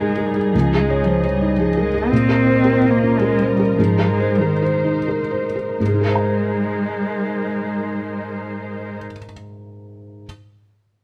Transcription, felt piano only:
0.00 0.50 G#2 soft
0.00 0.11 D#4 soft
0.00 0.36 G#4 soft
0.00 0.17 A#4 soft
0.17 0.36 A#4 soft
0.36 0.54 G#4 soft
0.55 2.08 C#2 soft
0.73 1.00 G#4 soft
0.90 1.18 C#5 soft
1.07 1.25 C5 soft
1.24 1.52 C#5 soft
1.42 1.69 D#4 soft
1.60 1.87 G#4 soft
1.77 1.94 A#4 soft
1.94 2.11 G#4 soft
2.12 3.75 A#2 soft
2.29 2.58 A#4 soft
2.46 2.76 C5 soft
2.65 2.83 A#4 soft
2.84 3.14 C5 soft
3.03 3.33 C#4 soft
3.22 3.52 A#4 soft
3.40 3.59 C5 soft
3.59 3.79 A#4 soft
3.78 5.76 G#2 soft
3.99 4.31 A#4 soft
4.20 4.53 C5 soft
4.41 4.62 A#4 soft
4.62 4.98 C5 soft
4.84 5.21 D#4 soft
5.08 5.46 A#4 soft
5.31 5.55 C5 soft
5.56 5.80 A#4 soft
5.80 8.97 G#2 soft
5.87 9.05 G#3 soft
5.94 9.11 D#4 soft
6.01 9.18 A#4 soft
6.07 9.25 C5 soft
6.15 9.33 A#5 soft

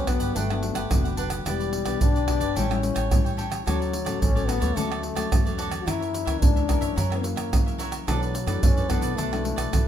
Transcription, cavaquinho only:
0.07 0.20 D4 soft
0.07 0.20 G4 medium
0.07 0.19 B4 soft
0.07 0.18 F#5 medium
0.20 0.34 G4 medium
0.20 0.34 B4 medium
0.20 0.33 F#5 medium
0.35 0.48 D4 medium
0.35 0.48 G4 medium
0.35 0.49 B4 medium
0.35 0.49 F#5 medium
0.50 0.61 G4 soft
0.50 0.62 B4 soft
0.50 0.62 F#5 medium
0.62 muted cavaquinho stroke soft
0.75 1.03 G4 medium
0.75 1.03 B4 medium
0.75 1.02 F#5 medium
1.04 1.16 G4 soft
1.04 1.17 B4 soft
1.04 1.17 F#5 soft
1.17 1.30 D4 medium
1.17 1.31 G4 medium
1.17 1.30 B4 medium
1.17 1.29 F#5 medium
1.30 1.45 G4 soft
1.30 1.44 B4 soft
1.30 1.44 F#5 soft
1.45 1.58 E4 medium
1.45 1.59 G4 medium
1.45 1.59 B4 medium
1.45 1.58 D5 medium
1.60 1.85 G4 soft
1.60 1.84 B4 soft
1.60 1.83 D5 medium
1.85 2.13 G4 medium
1.85 2.13 B4 medium
1.85 2.12 D5 medium
2.15 2.27 G4 soft
2.15 2.27 B4 soft
2.15 2.27 D5 soft
2.27 2.41 E4 soft
2.27 2.41 G4 soft
2.27 2.40 B4 medium
2.27 2.39 D5 soft
2.40 2.54 G4 soft
2.40 2.55 B4 medium
2.40 2.54 D5 medium
2.55 2.68 G4 medium
2.55 2.69 A4 medium
2.55 2.69 C#5 medium
2.55 2.69 G5 medium
2.70 2.82 A4 soft
2.70 2.82 C#5 soft
2.70 2.82 G5 soft
2.82 muted cavaquinho stroke soft
2.94 3.23 A4 soft
2.94 3.23 C#5 medium
2.94 3.23 G5 medium
3.25 3.36 A4 soft
3.25 3.37 C#5 soft
3.25 3.37 G5 soft
3.37 3.51 G4 medium
3.37 3.50 A4 medium
3.37 3.49 C#5 medium
3.37 3.48 G5 medium
3.50 3.65 A4 soft
3.50 3.64 C#5 soft
3.50 3.64 G5 soft
3.66 3.79 F#4 medium
3.66 3.79 A4 medium
3.66 3.79 C#5 medium
3.66 3.79 D5 medium
3.80 4.05 A4 soft
3.80 4.04 D5 soft
4.05 4.34 A4 medium
4.05 4.33 C#5 medium
4.05 4.33 D5 medium
4.35 4.46 A4 soft
4.35 4.47 C#5 soft
4.35 4.48 D5 soft
4.47 4.61 F#4 soft
4.47 4.60 A4 medium
4.47 4.60 C#5 soft
4.47 4.59 D5 medium
4.60 4.75 A4 medium
4.60 4.75 C#5 medium
4.60 4.74 D5 medium
4.76 4.89 F#4 medium
4.76 4.90 A4 medium
4.76 4.90 C#5 medium
4.76 4.89 D5 medium
4.90 5.02 A4 soft
4.90 5.02 C#5 soft
4.90 5.02 D5 medium
5.02 muted cavaquinho stroke soft
5.15 5.44 A4 soft
5.15 5.44 C#5 medium
5.15 5.43 D5 medium
5.46 5.57 A4 soft
5.46 5.58 C#5 soft
5.46 5.58 D5 soft
5.58 5.71 F#4 medium
5.58 5.71 A4 medium
5.58 5.70 C#5 medium
5.58 5.69 D5 medium
5.71 5.86 A4 soft
5.71 5.85 C#5 soft
5.71 5.85 D5 medium
5.86 5.99 F#4 medium
5.86 6.00 A#4 medium
5.86 6.00 C#5 medium
5.86 5.99 E5 medium
6.00 6.26 A#4 soft
6.00 6.25 C#5 soft
6.00 6.24 E5 medium
6.25 6.54 A#4 soft
6.25 6.54 C#5 medium
6.25 6.53 E5 medium
6.56 6.67 A#4 soft
6.56 6.68 C#5 soft
6.56 6.68 E5 medium
6.68 6.82 F#4 medium
6.68 6.81 A#4 soft
6.68 6.81 C#5 medium
6.68 6.80 E5 soft
6.81 6.95 A#4 medium
6.81 6.95 C#5 medium
6.81 6.95 E5 medium
6.96 7.09 F#4 medium
6.96 7.10 A#4 medium
6.96 7.10 C#5 medium
6.96 7.09 E5 medium
7.10 7.22 A#4 soft
7.10 7.23 C#5 soft
7.10 7.23 E5 medium
7.23 muted cavaquinho stroke soft
7.36 7.65 A#4 medium
7.36 7.64 C#5 medium
7.36 7.64 E5 medium
7.66 7.78 A#4 soft
7.66 7.79 C#5 soft
7.66 7.79 E5 soft
7.78 7.92 F#4 medium
7.78 7.92 A#4 medium
7.78 7.91 C#5 medium
7.78 7.90 E5 medium
7.91 8.06 A#4 soft
7.91 8.06 C#5 soft
7.91 8.05 E5 soft
8.07 8.20 D4 medium
8.07 8.21 A4 medium
8.07 8.21 B4 medium
8.07 8.21 D5 medium
8.22 8.47 A4 soft
8.22 8.46 B4 soft
8.22 8.45 D5 soft
8.47 8.75 A4 medium
8.47 8.75 B4 medium
8.47 8.74 D5 medium
8.77 8.88 A4 soft
8.77 8.89 B4 soft
8.77 8.89 D5 medium
8.89 9.02 D4 medium
8.89 9.02 A4 soft
8.89 9.01 B4 medium
8.89 9.00 D5 medium
9.01 9.16 A4 medium
9.01 9.16 B4 medium
9.01 9.15 D5 medium
9.17 9.30 D4 medium
9.17 9.31 A4 medium
9.17 9.31 B4 medium
9.17 9.30 D5 medium
9.31 9.43 A4 soft
9.31 9.43 B4 soft
9.31 9.43 D5 medium
9.44 muted cavaquinho stroke soft
9.56 9.85 A4 soft
9.56 9.85 B4 medium
9.56 9.84 D5 medium

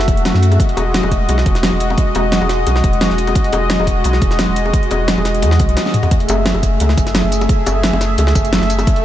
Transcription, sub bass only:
0.08 0.33 E1 medium
0.34 0.58 F#2 medium
0.77 1.02 E1 loud
1.03 1.27 E1 medium
1.29 1.44 B1 medium
1.46 1.71 E1 loud
1.72 1.97 E1 medium
2.15 2.40 E1 medium
2.41 2.65 E1 medium
2.67 2.82 B1 medium
2.84 3.09 E1 loud
3.10 3.34 E1 medium
3.53 3.78 E1 loud
3.79 4.03 E1 loud
4.05 4.20 B1 medium
4.22 4.47 E1 loud
4.48 4.72 E1 medium
4.91 5.16 E1 loud
5.17 5.44 E1 medium
5.42 5.61 E2 loud
5.60 5.77 B1 medium
6.28 6.54 F#1 loud
6.55 6.79 F#1 medium
6.80 6.96 C#2 medium
6.98 7.23 F#1 loud
7.24 7.48 F#1 medium
7.67 7.92 F#1 loud
7.93 8.17 F#1 medium
8.18 8.34 C#2 medium
8.36 8.60 F#1 loud
8.62 8.86 F#1 medium

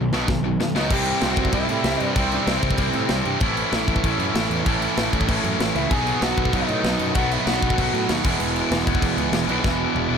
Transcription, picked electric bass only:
0.00 0.12 B1 medium
0.12 0.27 B1 medium
0.28 0.42 B1 medium
0.42 0.58 B1 medium
0.59 0.74 B1 medium
0.74 0.91 C#2 medium
0.91 1.12 C2 medium
1.22 1.32 C2 medium
1.37 1.48 C2 medium
1.53 1.64 C2 loud
1.69 1.79 A2 medium
1.84 1.95 C2 loud
2.01 2.11 G2 medium
2.16 2.37 C2 medium
2.47 2.57 C2 loud
2.63 2.73 C2 loud
2.78 2.89 C2 loud
2.94 3.04 A2 medium
3.10 3.20 C2 loud
3.26 3.36 G2 medium
3.41 3.62 A1 medium
3.72 3.83 A1 medium
3.88 3.98 A1 medium
4.03 4.14 A1 loud
4.18 4.29 F#2 loud
4.34 4.45 A1 medium
4.50 4.60 E2 medium
4.66 4.86 A1 medium
4.97 5.08 A1 medium
5.13 5.23 A1 medium
5.29 5.39 A1 loud
5.44 5.54 F#2 medium
5.59 5.70 A1 medium
5.75 5.85 C#2 medium
5.90 6.11 B1 medium
6.22 6.32 B1 loud
6.37 6.48 B1 medium
6.53 6.63 B1 medium
6.70 6.80 A2 medium
6.84 6.94 B1 loud
7.00 7.10 F#2 medium
7.15 7.36 B1 medium
7.46 7.57 B1 medium
7.62 7.72 B1 medium
7.78 7.88 B1 medium
7.94 8.04 A2 medium
8.09 8.20 D#2 loud
8.25 8.35 E1 medium
8.41 8.61 E1 medium
8.71 8.82 E1 loud
8.87 8.97 E1 medium
9.02 9.12 E1 loud
9.17 9.28 C#2 medium
9.32 9.43 E1 loud
9.47 9.58 B1 medium
9.64 9.85 E1 medium
9.95 10.06 E1 medium
10.11 10.17 E1 medium

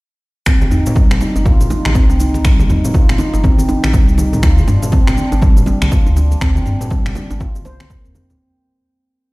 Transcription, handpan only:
0.46 0.60 C4 medium
0.71 0.85 D#4 medium
0.96 1.09 G3 medium
1.21 1.34 D#4 medium
1.45 1.59 F4 medium
1.70 1.78 D#4 medium
1.95 2.08 C4 medium
2.20 2.33 D#4 medium
2.45 2.58 G3 medium
2.69 2.83 D#4 medium
2.94 3.08 F4 medium
3.19 3.27 D#4 medium
3.44 3.57 C4 medium
3.68 3.82 D#4 medium
3.93 4.07 G3 medium
4.18 4.32 D#4 medium
4.43 4.56 F4 medium
4.68 4.76 D4 medium
4.92 5.06 C4 medium
5.17 5.31 D4 medium
5.42 5.56 G3 medium
5.67 5.80 D4 medium
5.92 6.05 F4 medium
6.17 6.25 D4 medium
6.41 6.55 C4 medium
6.66 6.80 D4 medium
6.91 7.04 G3 medium
7.16 7.29 D4 medium
7.41 7.54 F4 medium
7.65 7.79 C5 medium
7.90 8.04 A#3 medium
8.05 8.14 C4 medium
8.15 8.29 C4 medium
8.30 8.39 C4 medium

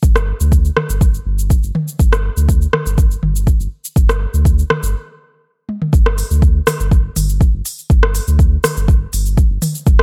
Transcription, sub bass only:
0.03 0.33 G1 loud
0.40 0.70 D2 medium
0.89 1.19 G1 medium
1.26 1.55 G1 medium
1.64 1.71 G1 loud
2.00 2.29 G1 loud
2.37 2.66 D2 medium
2.86 3.15 G1 medium
3.22 3.52 G1 medium
3.60 3.67 G1 loud
3.96 4.26 G1 loud
4.34 4.63 D2 medium
4.83 4.95 G1 medium
5.93 6.23 G1 loud
6.31 6.60 D2 medium
6.80 7.09 G1 medium
7.16 7.46 G1 medium
7.54 7.61 G1 loud
7.90 8.20 G1 loud
8.28 8.57 D2 medium
8.77 9.06 G1 medium
9.13 9.43 G1 medium
9.50 9.58 G1 loud
9.87 10.02 G1 loud

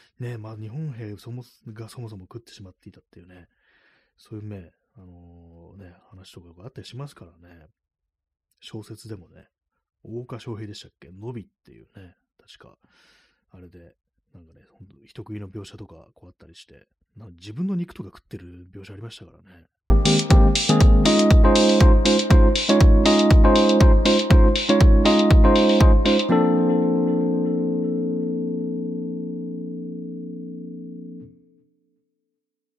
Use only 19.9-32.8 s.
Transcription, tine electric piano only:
20.05 20.16 D#3 medium
20.05 20.16 G#3 medium
20.05 20.16 A#3 medium
20.05 20.16 C4 medium
20.05 20.16 G4 medium
20.30 20.47 D#3 medium
20.30 20.47 G#3 medium
20.30 20.47 A#3 medium
20.30 20.47 C4 medium
20.30 20.47 G4 loud
20.69 21.02 D#3 medium
20.69 21.03 G#3 medium
20.69 21.03 A#3 medium
20.69 21.03 C4 medium
20.69 21.03 G#4 medium
21.05 21.41 G#3 medium
21.05 21.41 C#4 medium
21.05 21.41 D#4 medium
21.05 21.41 F4 medium
21.05 21.41 D#5 medium
21.44 21.77 G#3 medium
21.44 21.78 C#4 medium
21.44 21.78 D#4 medium
21.44 21.78 F4 medium
21.44 21.78 C5 loud
21.80 21.91 G#3 medium
21.80 21.91 C#4 medium
21.80 21.91 D#4 medium
21.80 21.91 F4 medium
21.80 21.91 C5 medium
22.05 22.16 G#3 medium
22.05 22.16 C#4 medium
22.05 22.16 D#4 medium
22.05 22.16 F4 medium
22.05 22.16 C5 medium
22.30 22.46 G#3 medium
22.30 22.47 C#4 medium
22.30 22.47 D#4 medium
22.30 22.47 F4 medium
22.30 22.47 C5 loud
22.69 23.02 G#3 medium
22.69 23.03 C#4 medium
22.69 23.03 D#4 medium
22.69 23.03 F4 medium
22.69 23.03 C#5 medium
23.05 23.41 G#3 medium
23.05 23.41 C#4 medium
23.05 23.41 D#4 medium
23.05 23.41 F4 medium
23.05 23.41 D#5 medium
23.44 23.77 G#3 medium
23.44 23.78 C#4 medium
23.44 23.78 D#4 medium
23.44 23.78 F4 medium
23.44 23.78 C5 loud
23.80 23.91 G#3 medium
23.80 23.91 C#4 medium
23.80 23.91 D#4 medium
23.80 23.91 F4 medium
23.80 23.91 C5 medium
24.05 24.16 G#3 medium
24.05 24.16 C#4 medium
24.05 24.16 D#4 medium
24.05 24.16 F4 medium
24.05 24.16 C5 medium
24.30 24.47 G#3 medium
24.30 24.47 C#4 medium
24.30 24.47 D#4 medium
24.30 24.47 F4 medium
24.30 24.47 C5 loud
24.69 25.02 G#3 medium
24.69 25.03 C#4 medium
24.69 25.03 D#4 medium
24.69 25.03 F4 medium
24.69 25.03 C#5 medium
25.05 25.41 G#3 medium
25.05 25.41 C#4 medium
25.05 25.41 D#4 medium
25.05 25.41 F4 medium
25.05 25.41 D#5 medium
25.44 25.77 G#3 medium
25.44 25.78 C#4 medium
25.44 25.78 D#4 medium
25.44 25.78 F4 medium
25.44 25.78 C5 loud
25.80 25.91 G#3 medium
25.80 25.91 C#4 medium
25.80 25.91 D#4 medium
25.80 25.91 F4 medium
25.80 25.91 C5 medium
26.05 26.16 G#3 medium
26.05 26.16 C#4 medium
26.05 26.16 D#4 medium
26.05 26.16 F4 medium
26.05 26.16 C5 medium
26.29 31.19 F3 medium
26.29 31.20 A#3 medium
26.29 31.21 C4 medium
26.29 31.22 D4 medium
26.29 31.22 A4 medium

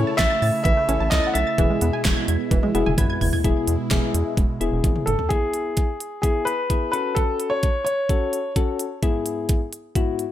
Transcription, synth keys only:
0.00 0.30 C#4 medium
0.00 0.30 E4 medium
0.00 0.30 A4 medium
0.89 1.03 C#4 medium
0.89 1.03 E4 medium
0.89 1.03 A4 medium
1.12 1.41 C#4 medium
1.12 1.41 E4 medium
1.12 1.41 A4 medium
1.58 2.16 B3 medium
1.58 2.16 E4 medium
1.58 2.16 G#4 medium
2.75 2.89 B3 medium
2.75 2.89 E4 medium
2.75 2.89 G#4 loud
2.98 3.27 B3 medium
2.98 3.27 E4 medium
2.98 3.27 B4 medium
3.44 3.73 B3 medium
3.44 3.73 E4 medium
3.44 3.73 G#4 loud
3.91 4.34 B3 medium
3.91 4.34 E4 medium
3.91 4.34 G#4 medium
4.61 5.04 B3 medium
4.61 5.04 E4 medium
4.61 5.04 G#4 medium
5.30 5.88 B3 medium
5.30 5.88 E4 medium
5.30 5.88 G#4 medium
6.23 6.52 B3 medium
6.23 6.52 E4 medium
6.23 6.52 G#4 medium
6.70 6.93 B3 medium
6.70 6.93 E4 medium
6.70 6.93 G#4 medium
6.93 7.68 C#4 medium
6.93 7.68 F#4 medium
6.93 7.68 A4 medium
8.10 8.38 C#4 medium
8.10 8.38 F#4 medium
8.10 8.38 A4 medium
8.56 8.85 C#4 medium
8.56 8.85 F#4 medium
8.56 8.85 A4 medium
9.03 9.60 G#2 medium
9.03 9.60 B3 medium
9.03 9.60 E4 medium
9.03 9.60 G#4 medium
9.96 10.24 G#2 medium
9.96 10.24 B3 medium
9.96 10.24 E4 medium
9.96 10.24 F#4 medium

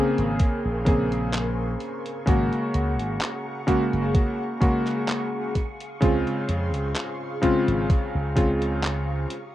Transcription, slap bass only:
0.18 0.36 G#1 medium
0.65 1.75 A#1 medium
2.27 2.49 G#1 medium
2.74 3.00 C#2 medium
3.00 3.18 G#1 medium
3.93 4.11 F#1 loud
6.02 6.23 C#2 medium
6.49 6.74 F2 medium
6.74 6.92 C#2 medium
7.68 7.86 G#1 loud
8.15 9.25 C#2 loud

